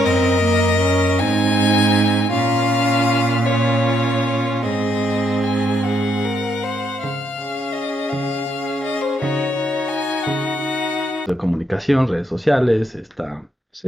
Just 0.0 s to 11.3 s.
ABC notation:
X:1
M:6/8
L:1/16
Q:3/8=54
K:Db
V:1 name="Violin"
e6 a6 | f6 d6 | e4 a2 g6 | f4 e2 f4 e c |
d4 a2 g6 |]
V:2 name="Violin"
B6 E6 | F6 F6 | A6 A2 B2 c2 | z2 A6 A4 |
G2 G6 G4 |]
V:3 name="Viola"
C2 B,2 D2 C6 | D6 D6 | C8- C2 z2 | z2 D6 D4 |
E2 E6 E4 |]
V:4 name="Cello" clef=bass
G,,6 A,,6 | B,,12 | A,,8- A,,2 z2 | D,6 D,6 |
D,6 D,6 |]